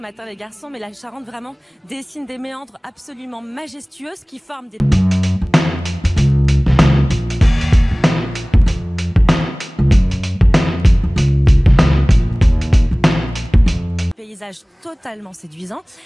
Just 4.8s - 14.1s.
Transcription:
4.91 5.33 F#2 loud
4.91 closed hi-hat medium
5.11 closed hi-hat medium
5.23 closed hi-hat medium
5.41 5.94 F2 loud
5.54 cross-stick loud
5.54 snare loud
5.54 closed hi-hat loud
5.85 closed hi-hat medium
6.04 6.14 F2 medium
6.04 closed hi-hat medium
6.16 6.58 C#2 loud
6.16 closed hi-hat loud
6.48 closed hi-hat medium
6.66 6.77 C2 medium
6.66 snare soft
6.79 7.05 C#2 medium
6.79 cross-stick medium
6.79 snare loud
6.79 closed hi-hat loud
7.10 7.36 A#1 medium
7.10 closed hi-hat medium
7.30 closed hi-hat medium
7.41 7.83 D#2 loud
7.41 kick loud
7.41 closed hi-hat loud
7.41 crash medium
7.61 closed hi-hat medium
7.73 kick loud
7.73 closed hi-hat medium
7.91 8.44 A#1 medium
8.04 cross-stick loud
8.04 snare loud
8.04 closed hi-hat medium
8.35 closed hi-hat medium
8.54 8.64 D#2 loud
8.54 kick medium
8.66 9.08 F2 loud
8.66 closed hi-hat medium
8.98 closed hi-hat medium
9.16 9.27 F2 medium
9.16 kick loud
9.29 cross-stick medium
9.29 snare loud
9.29 closed hi-hat medium
9.60 closed hi-hat medium
9.79 9.89 C#2 medium
9.91 10.33 F#2 loud
9.91 kick loud
9.91 closed hi-hat loud
10.11 closed hi-hat medium
10.23 closed hi-hat medium
10.41 10.94 F2 loud
10.41 kick medium
10.54 cross-stick medium
10.54 snare loud
10.54 closed hi-hat loud
10.85 kick loud
10.85 closed hi-hat medium
11.03 11.14 F2 medium
11.16 11.58 C#2 loud
11.16 closed hi-hat medium
11.47 kick medium
11.47 closed hi-hat medium
11.66 11.77 C2 medium
11.66 kick medium
11.66 snare soft
11.79 12.05 C#2 medium
11.79 cross-stick loud
11.79 snare loud
11.79 closed hi-hat medium
12.09 12.36 A#1 medium
12.09 kick medium
12.09 closed hi-hat medium
12.41 12.83 D#2 loud
12.41 kick loud
12.41 closed hi-hat medium
12.61 closed hi-hat medium
12.73 kick medium
12.73 closed hi-hat medium
12.91 13.44 A#1 medium
13.04 cross-stick medium
13.04 snare loud
13.04 closed hi-hat medium
13.36 closed hi-hat medium
13.54 13.64 D#2 loud
13.54 kick medium
13.66 14.08 F2 loud
13.66 closed hi-hat loud
13.99 closed hi-hat medium

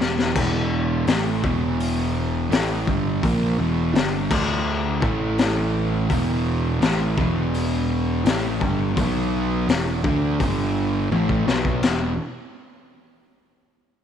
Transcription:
0.00 0.33 E1 medium
0.00 0.34 E2 medium
0.00 0.34 B2 medium
0.00 0.35 E3 medium
0.00 snare medium
0.19 snare medium
0.35 1.03 E1 medium
0.35 1.06 E2 medium
0.35 1.06 B2 loud
0.35 1.06 E3 loud
0.35 kick loud
0.35 crash loud
1.07 1.41 A1 medium
1.07 1.42 A2 medium
1.07 1.42 E3 medium
1.07 1.43 A3 loud
1.07 snare loud
1.07 open hi-hat medium
1.43 2.47 E1 medium
1.43 2.50 E2 medium
1.43 2.50 B2 medium
1.43 2.50 E3 loud
1.43 kick loud
1.80 open hi-hat medium
2.50 2.85 A1 medium
2.50 2.86 A2 medium
2.50 2.86 E3 loud
2.50 2.86 A3 medium
2.50 snare loud
2.50 open hi-hat medium
2.87 3.21 G1 medium
2.87 3.22 G2 medium
2.87 3.22 D3 medium
2.87 3.22 G3 loud
2.87 kick loud
3.23 3.57 A#1 medium
3.23 3.58 A#2 medium
3.23 3.58 F3 loud
3.23 3.59 A#3 loud
3.23 kick loud
3.23 open hi-hat medium
3.59 3.92 E1 medium
3.59 3.94 E2 medium
3.59 3.94 B2 medium
3.59 3.94 E3 loud
3.94 4.28 G1 loud
3.94 4.29 G2 medium
3.94 4.29 D3 medium
3.94 4.30 G3 loud
3.94 snare loud
3.94 open hi-hat medium
4.30 4.98 D2 loud
4.30 5.01 D3 loud
4.30 5.02 A3 loud
4.30 5.02 D4 loud
4.30 kick loud
4.30 crash loud
5.02 6.06 A1 loud
5.02 6.09 A2 medium
5.02 6.09 E3 loud
5.02 6.10 A3 loud
5.02 kick loud
5.38 snare loud
5.38 open hi-hat medium
6.09 6.78 E1 medium
6.09 6.80 E2 medium
6.09 6.80 B2 medium
6.09 6.80 E3 loud
6.09 kick loud
6.09 open hi-hat medium
6.81 7.15 A1 medium
6.81 7.16 A2 loud
6.81 7.16 E3 loud
6.81 7.17 A3 loud
6.81 snare loud
6.81 open hi-hat medium
7.16 8.21 E1 medium
7.16 8.23 E2 loud
7.16 8.24 B2 medium
7.16 8.24 E3 loud
7.16 kick loud
7.54 open hi-hat medium
8.25 8.58 A1 medium
8.25 8.60 A2 medium
8.25 8.60 E3 loud
8.25 8.60 A3 medium
8.25 snare loud
8.25 open hi-hat medium
8.60 8.94 G1 medium
8.60 8.95 G2 medium
8.60 8.96 D3 medium
8.60 8.97 G3 loud
8.60 kick loud
8.96 9.64 B1 medium
8.96 9.67 B2 medium
8.96 9.67 F#3 loud
8.96 9.68 B3 loud
8.96 kick loud
8.96 open hi-hat medium
9.68 10.02 E1 loud
9.68 10.03 E2 medium
9.68 10.03 B2 medium
9.68 10.03 E3 medium
9.68 snare loud
9.68 open hi-hat medium
10.04 10.37 D2 medium
10.04 10.38 D3 medium
10.04 10.41 A3 loud
10.04 10.39 D4 loud
10.04 kick loud
10.40 11.07 G1 medium
10.40 11.10 G2 medium
10.40 11.11 D3 loud
10.40 11.11 G3 loud
10.40 kick loud
10.40 open hi-hat medium
11.11 11.45 A1 medium
11.11 11.46 A2 medium
11.11 11.46 E3 medium
11.11 11.47 A3 medium
11.11 high tom medium
11.29 kick medium
11.47 11.81 B1 loud
11.47 11.81 B2 medium
11.47 11.82 F#3 medium
11.47 11.82 B3 medium
11.47 snare medium
11.65 kick medium
11.82 12.16 E1 medium
11.82 12.11 E2 medium
11.82 12.11 B2 loud
11.82 12.12 E3 medium
11.82 snare loud
11.82 splash medium

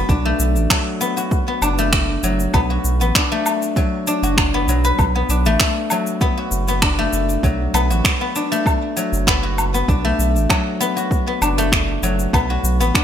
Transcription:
0.00 0.14 F#3 medium
0.00 0.25 A3 loud
0.00 1.00 B3 medium
0.00 1.17 F#4 medium
0.09 0.33 B1 loud
0.09 1.62 D4 medium
0.09 kick loud
0.09 shaker soft
0.25 1.78 A3 medium
0.39 0.57 B1 medium
0.39 shaker medium
0.56 0.67 A1 medium
0.56 shaker soft
0.70 2.22 F#3 medium
0.70 finger snap loud
0.70 kick loud
0.70 low woodblock medium
0.70 shaker soft
1.01 1.47 B3 medium
1.01 shaker medium
1.17 2.70 F#4 medium
1.17 shaker soft
1.31 kick loud
1.31 shaker soft
1.48 2.53 B3 medium
1.62 2.18 F#1 medium
1.62 3.15 D4 medium
1.62 low woodblock medium
1.62 shaker medium
1.78 3.31 A3 medium
1.78 shaker soft
1.93 finger snap loud
1.93 kick loud
1.93 shaker soft
2.23 2.47 F#1 medium
2.23 3.75 F#3 medium
2.23 shaker medium
2.40 shaker soft
2.54 2.78 B1 loud
2.54 3.01 B3 loud
2.54 kick loud
2.54 low woodblock medium
2.54 shaker soft
2.70 4.23 F#4 medium
2.84 3.02 B1 medium
2.84 shaker medium
3.00 3.12 A1 medium
3.00 4.54 B3 medium
3.00 shaker soft
3.15 4.07 D4 medium
3.15 finger snap loud
3.15 kick loud
3.15 shaker soft
3.32 5.46 A3 loud
3.46 low woodblock medium
3.46 shaker medium
3.62 shaker soft
3.76 4.68 F#3 medium
3.76 kick loud
3.76 shaker soft
4.07 5.29 D4 medium
4.07 shaker medium
4.23 4.67 F#1 medium
4.23 6.37 F#4 medium
4.23 shaker soft
4.37 finger snap medium
4.37 kick loud
4.37 low woodblock medium
4.37 shaker soft
4.54 5.15 B3 loud
4.68 4.92 B1 medium
4.68 5.04 F#3 medium
4.68 shaker medium
4.84 6.89 B4 loud
4.84 shaker soft
4.99 5.23 B1 loud
4.99 kick loud
4.99 low woodblock medium
4.99 shaker soft
5.15 6.21 B3 medium
5.29 5.47 B1 medium
5.29 6.82 D4 medium
5.29 shaker medium
5.45 5.57 A1 loud
5.45 6.98 A3 loud
5.45 shaker soft
5.60 finger snap loud
5.60 kick loud
5.60 shaker soft
5.90 7.43 F#3 medium
5.90 low woodblock medium
5.90 shaker medium
6.07 shaker soft
6.21 6.68 B3 loud
6.21 kick loud
6.21 shaker soft
6.38 7.90 F#4 medium
6.51 7.08 F#1 medium
6.51 shaker medium
6.68 7.74 B3 medium
6.68 shaker soft
6.82 8.35 D4 medium
6.82 finger snap medium
6.82 kick loud
6.82 low woodblock medium
6.82 shaker soft
6.99 8.51 A3 loud
7.13 7.37 F#1 medium
7.13 shaker medium
7.29 shaker soft
7.43 7.68 B1 medium
7.43 8.95 F#3 medium
7.43 kick loud
7.43 shaker soft
7.74 7.92 B1 medium
7.74 8.21 B3 loud
7.74 low woodblock medium
7.74 shaker medium
7.90 8.01 A1 medium
7.90 9.43 F#4 medium
7.90 shaker soft
8.05 finger snap loud
8.05 kick loud
8.05 shaker soft
8.21 9.27 B3 medium
8.36 9.88 D4 medium
8.36 shaker medium
8.52 10.04 A3 loud
8.52 shaker soft
8.66 kick loud
8.66 low woodblock medium
8.66 shaker soft
8.97 9.94 F#3 medium
8.97 shaker medium
9.13 9.83 F#1 medium
9.13 shaker soft
9.27 9.74 B3 loud
9.27 finger snap medium
9.27 kick loud
9.27 shaker soft
9.43 10.96 F#4 medium
9.58 low woodblock medium
9.58 shaker medium
9.74 10.80 B3 medium
9.74 shaker soft
9.88 10.13 B1 loud
9.88 11.41 D4 medium
9.88 kick loud
9.88 shaker soft
10.05 11.58 A3 loud
10.19 10.37 B1 medium
10.19 shaker medium
10.35 10.47 A1 medium
10.35 shaker soft
10.49 12.02 F#3 medium
10.49 finger snap loud
10.49 kick loud
10.49 low woodblock medium
10.49 shaker soft
10.80 11.27 B3 loud
10.80 shaker medium
10.97 12.50 F#4 medium
10.97 shaker soft
11.11 kick medium
11.11 shaker soft
11.27 12.33 B3 medium
11.42 11.98 F#1 medium
11.42 12.94 D4 medium
11.42 low woodblock medium
11.42 shaker medium
11.58 13.04 A3 loud
11.58 shaker soft
11.72 finger snap loud
11.72 kick loud
11.72 shaker soft
12.03 12.27 F#1 medium
12.03 13.04 F#3 medium
12.03 shaker medium
12.19 shaker soft
12.33 12.58 B1 medium
12.33 12.80 B3 loud
12.33 kick loud
12.33 low woodblock medium
12.33 shaker soft
12.50 13.04 F#4 medium
12.64 12.81 B1 medium
12.64 shaker medium
12.80 12.91 A1 loud
12.80 13.04 B3 medium
12.80 shaker soft
12.95 13.04 D4 medium
12.95 finger snap loud
12.95 kick loud
12.95 shaker soft

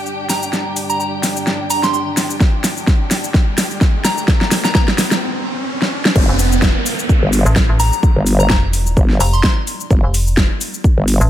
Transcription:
0.00 5.18 G3 medium
0.00 5.18 D4 medium
0.00 5.22 D4 medium
0.00 5.22 G4 medium
0.00 5.18 D5 medium
0.00 5.18 G5 medium
0.00 5.22 G5 medium
0.00 riser medium
0.06 shaker soft
0.30 0.46 A#5 medium
0.30 snare medium
0.30 open hi-hat medium
0.30 shaker medium
0.43 shaker soft
0.53 snare medium
0.53 shaker soft
0.76 open hi-hat loud
0.76 shaker medium
0.90 0.96 A#5 medium
0.90 shaker soft
1.00 1.08 A#5 medium
1.00 shaker soft
1.23 snare medium
1.23 open hi-hat medium
1.23 shaker medium
1.37 shaker soft
1.47 snare medium
1.47 shaker soft
1.70 1.81 A#5 medium
1.70 open hi-hat loud
1.70 shaker medium
1.83 1.90 C6 medium
1.83 snare medium
1.83 shaker soft
1.94 2.02 C6 medium
1.94 shaker soft
2.17 snare medium
2.17 open hi-hat medium
2.17 shaker medium
2.30 shaker soft
2.40 kick loud
2.40 snare medium
2.40 shaker soft
2.64 snare medium
2.64 open hi-hat loud
2.64 shaker medium
2.77 shaker soft
2.87 kick loud
2.87 snare medium
2.87 shaker soft
3.11 snare medium
3.11 open hi-hat medium
3.11 shaker medium
3.24 shaker soft
3.34 kick loud
3.34 snare medium
3.34 shaker soft
3.58 snare medium
3.58 open hi-hat loud
3.58 shaker medium
3.71 shaker soft
3.81 kick loud
3.81 snare medium
3.81 shaker soft
4.05 4.21 A#5 medium
4.05 snare medium
4.05 open hi-hat medium
4.05 shaker medium
4.18 shaker soft
4.28 kick loud
4.28 snare medium
4.28 shaker soft
4.41 snare medium
4.51 snare medium
4.51 open hi-hat loud
4.51 shaker medium
4.64 4.71 A#5 medium
4.64 snare medium
4.64 shaker soft
4.75 4.83 A#5 medium
4.75 kick loud
4.75 snare loud
4.75 shaker soft
4.88 snare medium
4.98 snare medium
4.98 open hi-hat loud
4.98 shaker medium
5.11 snare medium
5.11 shaker soft
5.82 snare medium
6.05 snare loud
6.16 6.27 G1 loud
6.16 11.29 D4 medium
6.16 11.29 G4 medium
6.16 11.29 D5 medium
6.16 kick loud
6.16 crash loud
6.16 downlifter medium
6.16 shaker soft
6.29 6.74 F1 loud
6.39 open hi-hat loud
6.39 shaker medium
6.52 shaker soft
6.62 kick loud
6.62 snare loud
6.62 shaker soft
6.86 open hi-hat loud
6.86 shaker medium
6.99 shaker soft
7.09 kick loud
7.09 shaker soft
7.23 7.44 G1 medium
7.33 open hi-hat loud
7.33 shaker medium
7.46 7.67 A1 medium
7.46 shaker soft
7.56 kick loud
7.56 snare loud
7.56 shaker soft
7.69 7.91 A1 loud
7.80 7.96 A#5 medium
7.80 open hi-hat medium
7.80 shaker medium
7.93 shaker soft
8.03 kick loud
8.03 shaker soft
8.16 8.48 G1 loud
8.26 open hi-hat loud
8.26 shaker medium
8.40 8.46 A#5 medium
8.40 shaker soft
8.50 8.95 F1 loud
8.50 8.58 A#5 medium
8.50 kick loud
8.50 snare loud
8.50 shaker soft
8.73 open hi-hat loud
8.73 shaker medium
8.87 shaker soft
8.97 9.19 G1 medium
8.97 kick loud
8.97 shaker soft
9.10 snare soft
9.20 9.42 F1 loud
9.20 9.31 A#5 medium
9.20 open hi-hat loud
9.20 shaker medium
9.33 9.40 C6 medium
9.33 shaker soft
9.43 9.52 C6 medium
9.43 kick loud
9.43 snare loud
9.43 shaker soft
9.67 open hi-hat medium
9.67 shaker medium
9.80 shaker soft
9.91 10.02 G1 medium
9.91 kick loud
9.91 shaker soft
10.04 10.48 F1 loud
10.14 open hi-hat loud
10.14 shaker medium
10.27 shaker soft
10.37 kick loud
10.37 snare loud
10.37 shaker soft
10.61 open hi-hat loud
10.61 shaker medium
10.74 shaker soft
10.84 kick loud
10.84 shaker soft
10.98 11.19 G1 loud
11.08 open hi-hat loud
11.08 shaker medium
11.21 11.29 A1 loud
11.21 shaker soft

